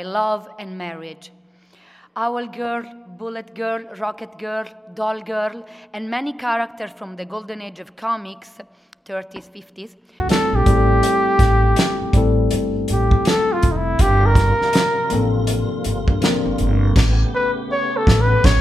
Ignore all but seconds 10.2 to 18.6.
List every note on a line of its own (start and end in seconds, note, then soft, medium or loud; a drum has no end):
10.20 10.68 F#3 medium
10.20 10.31 C4 medium
10.20 10.68 D4 medium
10.20 10.31 E4 soft
10.20 10.32 A4 medium
10.29 10.58 G3 medium
10.29 10.58 A3 medium
10.29 10.58 C4 medium
10.29 10.59 E4 medium
10.29 10.57 A4 medium
10.29 10.59 A4 medium
10.29 snare loud
10.29 closed hi-hat medium
10.53 10.65 A#1 medium
10.53 12.40 G4 medium
10.66 10.98 A1 medium
10.66 11.86 G3 medium
10.66 11.87 A3 medium
10.66 11.87 C4 medium
10.66 11.88 E4 medium
10.66 10.76 G#4 medium
10.66 kick loud
10.66 closed hi-hat medium
10.76 11.92 A4 medium
11.03 closed hi-hat medium
11.39 11.72 A1 medium
11.39 kick medium
11.39 snare soft
11.39 closed hi-hat medium
11.76 snare loud
11.76 closed hi-hat medium
12.01 muted upright bass stroke soft
12.13 12.46 A1 medium
12.13 13.20 G3 medium
12.13 13.20 A3 medium
12.13 13.21 C4 medium
12.13 13.21 E4 medium
12.13 kick medium
12.13 closed hi-hat medium
12.17 13.21 A4 medium
12.51 12.84 G1 medium
12.51 closed hi-hat medium
12.88 13.09 A1 medium
12.88 13.29 G4 medium
12.88 closed hi-hat medium
13.11 kick medium
13.25 13.54 A4 medium
13.25 snare loud
13.25 closed hi-hat medium
13.52 13.73 F4 medium
13.62 13.95 F1 medium
13.62 kick medium
13.62 closed hi-hat medium
13.72 13.78 D#4 medium
13.77 14.03 E4 medium
13.99 14.51 G1 loud
13.99 16.93 C3 medium
13.99 16.93 G3 medium
13.99 16.93 A#3 medium
13.99 16.93 F4 medium
13.99 14.27 G4 medium
13.99 kick loud
13.99 closed hi-hat medium
14.26 15.36 A#4 loud
14.35 kick medium
14.35 snare soft
14.35 closed hi-hat medium
14.60 muted upright bass stroke soft
14.60 snare soft
14.73 snare loud
14.73 closed hi-hat medium
15.10 15.62 A1 medium
15.10 15.65 F3 medium
15.10 15.66 A#3 medium
15.10 15.66 C4 medium
15.10 15.67 D4 medium
15.10 15.67 A4 medium
15.10 closed hi-hat medium
15.47 closed hi-hat medium
15.84 16.05 G1 medium
15.84 closed hi-hat medium
16.08 16.20 G2 medium
16.08 kick medium
16.21 16.50 F3 medium
16.21 16.50 A#3 medium
16.21 16.51 C4 medium
16.21 16.51 D4 medium
16.21 16.52 A#4 medium
16.21 snare medium
16.21 closed hi-hat medium
16.45 16.57 G1 medium
16.58 16.91 G1 medium
16.58 closed hi-hat medium
16.96 17.23 A1 loud
16.96 18.60 C#3 medium
16.96 18.60 A3 medium
16.96 18.60 B3 medium
16.96 18.60 G4 medium
16.96 kick loud
16.96 snare loud
16.96 crash medium
17.35 17.51 B4 medium
17.72 17.98 C#5 medium
17.97 18.23 A4 medium
18.07 18.34 A1 loud
18.07 kick loud
18.07 snare loud
18.21 18.47 B4 medium
18.44 18.60 A1 medium
18.44 18.60 C#5 loud
18.44 kick loud
18.44 snare loud
18.44 crash medium